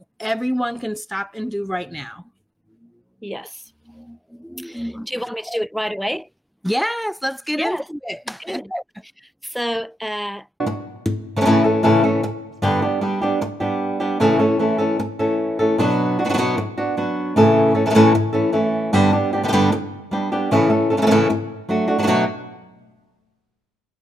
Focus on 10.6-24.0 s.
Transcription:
10.66 muted nylon-string guitar stroke
11.06 muted nylon-string guitar stroke
11.36 nylon-string guitar C#3 E3 A3 C#4 A4
11.41 nylon-string guitar C#3 E3 A3 C#4 A4
11.45 nylon-string guitar A2 C#3 E3 A3 C#4 A4
11.64 nylon-string guitar E3 A3 C#4 A4
11.83 nylon-string guitar A2 C#3 E3 A3 C#4 A4
12.04 nylon-string guitar E3 A3 C#4 A4
12.23 muted nylon-string guitar stroke
12.62 nylon-string guitar G2 D3 G3 B3 D4 G4
12.82 nylon-string guitar G3 B3 D4 G4
13.01 nylon-string guitar G3 B3 D4 G4
13.22 nylon-string guitar G3 B3 D4 G4
13.41 muted nylon-string guitar stroke
13.60 nylon-string guitar G3 B3 D4 G4
14.00 nylon-string guitar G3 B3 D4 G4
14.20 nylon-string guitar A2 C#3 E3 A3 C#4 A4
14.39 nylon-string guitar E3 A3 C#4 A4
14.59 nylon-string guitar E3 A3 C#4 A4
14.78 nylon-string guitar E3 A3 C#4 A4
14.99 muted nylon-string guitar stroke
15.19 nylon-string guitar E3 A3 C#4 A4
15.59 nylon-string guitar E3 A3 C#4 A4
15.78 nylon-string guitar B2 F#3 B3 D4 F#4
16.19 nylon-string guitar B3 D4 F#4
16.24 nylon-string guitar F#3 B3 D4 F#4
16.29 nylon-string guitar F#3 B3 D4 F#4
16.34 nylon-string guitar B2 F#3 B3 D4 F#4
16.38 nylon-string guitar F#3 B3 D4 F#4
16.57 muted nylon-string guitar stroke
16.78 nylon-string guitar B3 D4 F#4
16.97 nylon-string guitar F#3 B3 D4 F#4
17.36 nylon-string guitar A2 C#3 E3 A3 C#4 A4
17.75 nylon-string guitar E3 A3 C#4 A4
17.86 nylon-string guitar C#3 E3 A3 C#4 A4
17.90 nylon-string guitar C#3 E3 A3 C#4 A4
17.95 nylon-string guitar A2 C#3 E3 A3 C#4 A4
18.15 muted nylon-string guitar stroke
18.33 nylon-string guitar E3 A3 C#4 A4
18.53 nylon-string guitar E3 A3 C#4 A4
18.93 nylon-string guitar G2 D3 G3 B3 D4 G4
19.13 nylon-string guitar G3 B3 D4 G4
19.33 nylon-string guitar G3 B3 D4 G4
19.43 nylon-string guitar D3 G3 B3 D4 G4
19.48 nylon-string guitar D3 G3 B3 D4 G4
19.53 nylon-string guitar G2 D3 G3 B3 D4 G4
19.72 muted nylon-string guitar stroke
20.11 nylon-string guitar G3 B3 D4 G4
20.32 nylon-string guitar G3 B3 D4 G4
20.51 nylon-string guitar A2 C#3 E3 A3 C#4 A4
20.70 nylon-string guitar E3 A3 C#4 A4
20.90 nylon-string guitar E3 A3 C#4 A4
20.97 nylon-string guitar C#3 E3 A3 C#4 A4
21.02 nylon-string guitar C#3 E3 A3 C#4 A4
21.07 nylon-string guitar C#3 E3 A3 C#4 A4
21.11 nylon-string guitar A2 C#3 E3 A3 C#4 A4
21.30 muted nylon-string guitar stroke
21.69 nylon-string guitar F#3 A3 D4 F#4
21.88 nylon-string guitar A3 D4 F#4
21.98 nylon-string guitar F#3 A3 D4 F#4
22.03 nylon-string guitar F#3 A3 D4 F#4
22.07 nylon-string guitar B2 F#3 A3 D4 F#4

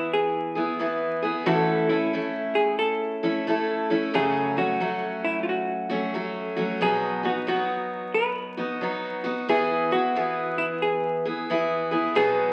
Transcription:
Already playing: steel-string acoustic guitar E3 B3 E4 G#4, hollow-body jazz guitar E4
0.13 hollow-body jazz guitar G#4
0.55 steel-string acoustic guitar B3 E4 G#4
0.79 steel-string acoustic guitar E3 B3 E4 G#4
1.22 steel-string acoustic guitar B3 E4 G#4
1.46 steel-string acoustic guitar A2 E3 A3 C#4 E4 A4, hollow-body jazz guitar F#4
1.89 steel-string acoustic guitar A3 C#4 E4 A4, hollow-body jazz guitar E4
2.13 steel-string acoustic guitar A3 C#4 E4
2.55 hollow-body jazz guitar G#4
2.79 hollow-body jazz guitar A4
3.23 steel-string acoustic guitar A3 C#4 E4 A4
3.47 steel-string acoustic guitar A3 C#4 E4 A4
3.90 steel-string acoustic guitar A3 C#4 E4 A4
4.14 steel-string acoustic guitar F#2 C#3 F#3 A3 C#4 F#4, hollow-body jazz guitar G#4
4.57 steel-string acoustic guitar F#3 A3 C#4 F#4, hollow-body jazz guitar F#4
4.80 steel-string acoustic guitar F#3 A3 C#4 F#4
5.24 hollow-body jazz guitar E4
5.43 hollow-body jazz guitar F4
5.49 hollow-body jazz guitar F#4
5.90 steel-string acoustic guitar F#3 A3 C#4 F#4
6.14 steel-string acoustic guitar F#3 A3 C#4 F#4
6.56 steel-string acoustic guitar F#3 A3 C#4 F#4
6.81 steel-string acoustic guitar B2 F#3 B3 D#4 F#4, hollow-body jazz guitar G#4
7.23 steel-string acoustic guitar B3 D#4 F#4, hollow-body jazz guitar F#4
7.47 steel-string acoustic guitar F#3 B3 D#4 F#4, hollow-body jazz guitar F#4
8.14 hollow-body jazz guitar B4
8.57 steel-string acoustic guitar B3 D#4 F#4
8.81 steel-string acoustic guitar F#3 B3 D#4 F#4
9.24 steel-string acoustic guitar B3 D#4 F#4
9.49 steel-string acoustic guitar E3 B3 E4 G#4, hollow-body jazz guitar G#4
9.91 steel-string acoustic guitar B3 E4 G#4, hollow-body jazz guitar F#4
10.15 steel-string acoustic guitar E3 B3 E4 G#4
10.58 hollow-body jazz guitar E4
10.82 hollow-body jazz guitar G#4
11.25 steel-string acoustic guitar B3 E4 G#4
11.50 steel-string acoustic guitar E3 B3 E4 G#4
11.91 steel-string acoustic guitar B3 E4 G#4
12.15 steel-string acoustic guitar B2 F#3 B3 D#4 F#4, hollow-body jazz guitar G#4

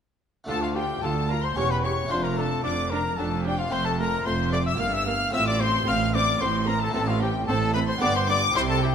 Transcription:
0.44 harpsichord A3 D4 F4, trumpet A4
0.48 double bass section D2, cello section D2, harpsichord D2, viola section F4, violin section A5
0.62 trumpet F4, violin section F5
0.75 viola section F4, trumpet G4, violin section G5
1.02 double bass section D2, cello section D2, harpsichord D2, viola section F4, trumpet A4, violin section A5
1.29 viola section F4, trumpet A#4, violin section A#5
1.43 trumpet C5, violin section C6
1.54 double bass section E1, cello section E2, harpsichord E2 C#4 G4, viola section G4, trumpet C#5, violin section C#6
1.71 trumpet B4, violin section B5
1.84 viola section G4, trumpet C#5, violin section C#6
2.06 harpsichord A3 D4 F4
2.11 double bass section F1, harpsichord F2, cello section F2, viola section D4, trumpet C5, violin section C6
2.24 trumpet A#4, violin section A#5
2.37 viola section D4, trumpet A4, violin section A5
2.63 double bass section F1, cello section F2, harpsichord F2, viola section D4, trumpet D5, violin section D6
2.90 viola section D4, trumpet A#4, violin section A#5
3.17 double bass section F1, harpsichord F2, cello section F2, viola section D4, trumpet A4, violin section A5
3.45 viola section D4, trumpet G4, violin section G5
3.58 trumpet F4, violin section F5
3.68 harpsichord A3 C4 F4
3.72 double bass section F1, cello section F2, harpsichord F2, viola section A3, trumpet C5, violin section C6
3.85 trumpet A4, violin section A5
3.99 viola section A3, trumpet A#4, violin section A#5
4.25 double bass section F1, harpsichord F2, cello section F2, viola section A3, trumpet C5, violin section C6
4.52 viola section A3, trumpet D5, violin section D6
4.66 trumpet E5, violin section E6
4.75 harpsichord A#3 E4, viola section A#3
4.79 double bass section G1, harpsichord G2, cello section G2, trumpet F5, violin section F6
4.93 trumpet E5, violin section E6
5.06 viola section A#3, trumpet F5, violin section F6
5.29 harpsichord A3 C4 F4
5.33 double bass section A1, harpsichord A2, cello section A2, viola section C4, trumpet E5, violin section E6
5.47 trumpet D5, violin section D6
5.60 viola section C4, trumpet C5, violin section C6
5.87 double bass section A1, harpsichord A2, cello section A2, viola section C4, trumpet F5, violin section F6
6.14 viola section C4, trumpet D5, violin section D6
6.40 double bass section A1, harpsichord A2, cello section A2, viola section C4, trumpet C5, violin section C6
6.68 viola section C4, trumpet A#4, violin section A#5
6.81 trumpet A4, violin section A5
6.90 harpsichord A3 C4 E4
6.94 double bass section A1, harpsichord A2, cello section A2, viola section C4, trumpet A4, violin section A5
7.08 trumpet F4, violin section F5
7.21 viola section C4, trumpet G4, violin section G5
7.48 double bass section A1, cello section A2, harpsichord A2, viola section C4, trumpet A4, violin section A5
7.74 viola section C4, trumpet B4, violin section B5
7.88 trumpet C5, violin section C6
7.98 double bass section G1, harpsichord B3 D4 G4
8.02 cello section G2, harpsichord G2, viola section B3, trumpet D5, violin section D6
8.16 trumpet C5, violin section C6
8.28 viola section B3, trumpet D5, violin section D6
8.51 harpsichord C4 E4 G4
8.55 double bass section C2, cello section C3, harpsichord C3, viola section E4, trumpet C5, violin section C6
8.69 trumpet A4, violin section A5
8.82 viola section E4, trumpet G4, violin section G5

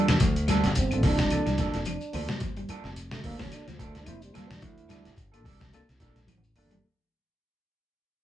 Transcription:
Already playing: clean electric guitar F3 A#3 D4 A4, reed electric piano A#3 D4 F4 A4, trombone D4
0.08 fingered electric bass E2, snare, closed hi-hat
0.20 fingered electric bass D2, clean electric guitar F3, kick, closed hi-hat, shekere
0.36 closed hi-hat
0.48 clean electric guitar G3 A#3 D4 A4, muted clean electric guitar stroke, snare, closed hi-hat, high conga, claves, shekere
0.64 fingered electric bass G1, snare, closed hi-hat, shekere
0.75 trombone C4, kick, closed hi-hat, shekere
0.91 reed electric piano A#3 D4 F4 A4, closed hi-hat, high conga, claves
1.03 fingered electric bass C2, clean electric guitar F3 A#3 A4, trombone D4, muted clean electric guitar stroke, kick, snare, open hi-hat, high conga, low conga, shekere
1.17 clean electric guitar F3, kick, snare, closed hi-hat, shekere
1.30 reed electric piano A#3 D4 F4 A4, closed hi-hat, low conga, claves, shekere
1.46 fingered electric bass C2, clean electric guitar G3, snare, closed hi-hat
1.58 clean electric guitar F3 A#3 D4 A4, reed electric piano A#3 D4 F4 A4, kick, snare, closed hi-hat, high conga, low conga, shekere
1.74 fingered electric bass F1, snare, closed hi-hat, high conga, shekere
1.85 clean electric guitar F3, trombone D4, closed hi-hat, claves, shekere
2.01 shekere
2.13 fingered electric bass D2, clean electric guitar F3 A#3 D4 A4, reed electric piano A#3 D4 F4 C5, open hi-hat, low conga, claves, shekere
2.29 clean electric guitar G3, snare, closed hi-hat, high conga
2.40 fingered electric bass G1, clean electric guitar F3, kick, closed hi-hat, shekere
2.57 clean electric guitar G3, closed hi-hat, high conga
2.69 clean electric guitar F3 A#3 D4 A4, closed hi-hat, high conga, claves, shekere
2.84 fingered electric bass F1, snare, shekere
2.96 closed hi-hat, shekere
3.11 clean electric guitar D3, trombone A3, snare, high conga, claves
3.24 fingered electric bass D2, clean electric guitar F3 A#3 D4 A4, trombone A#3, kick, open hi-hat, high conga, low conga, shekere
3.39 clean electric guitar E3, reed electric piano A#3 D4 F4 A4, trombone C#4, kick, snare, shekere
3.52 trombone D4, snare, closed hi-hat, claves, shekere
3.68 fingered electric bass D2, clean electric guitar F3, trombone F3, snare, closed hi-hat
3.78 clean electric guitar F3 A#3 D4 A4, trombone A3, kick, closed hi-hat, high conga, shekere
3.95 trombone D4, snare, closed hi-hat, high conga, shekere
4.06 fingered electric bass F1, clean electric guitar F3, reed electric piano A#3 D4 F4 C5, trombone E4, closed hi-hat, claves, shekere
4.22 trombone G3, closed hi-hat, shekere
4.34 clean electric guitar F3 G3 A#3 D4 A4, trombone A#3, snare, closed hi-hat, high conga, low conga, claves
4.50 fingered electric bass E2, trombone D4, snare, closed hi-hat, high conga
4.61 fingered electric bass D2, clean electric guitar F3, trombone E4, kick, closed hi-hat, shekere
4.78 closed hi-hat, high conga
4.88 clean electric guitar F3 G3 D4 A4, muted clean electric guitar stroke, snare, closed hi-hat, high conga, claves, shekere
5.05 fingered electric bass G1, snare, closed hi-hat, shekere
5.16 kick, closed hi-hat, shekere
5.32 clean electric guitar A#3 D4 A4, reed electric piano A#3 D4 F4 A4, closed hi-hat, claves
5.44 fingered electric bass C2, clean electric guitar A#3 D4 A4, kick, snare, open hi-hat, high conga, low conga, shekere
5.60 clean electric guitar F3, kick, snare, closed hi-hat, shekere
5.73 reed electric piano A#3 D4 F4 A4, closed hi-hat, claves, shekere
5.89 fingered electric bass C2, snare, closed hi-hat
5.99 fingered electric bass A#1, clean electric guitar F3 A#3 D4 A4, reed electric piano A#3 D4 F4 A4, kick, snare, closed hi-hat, high conga, shekere
6.11 high conga
6.16 snare, closed hi-hat, high conga, shekere
6.27 fingered electric bass A1, clean electric guitar F3, closed hi-hat, high conga, claves, shekere
6.37 low conga
6.44 shekere
6.56 fingered electric bass G1, clean electric guitar A#3 D4, reed electric piano A#3 D4 F4 A4, open hi-hat, claves, shekere
6.66 low conga
6.71 clean electric guitar G3, closed hi-hat, low conga

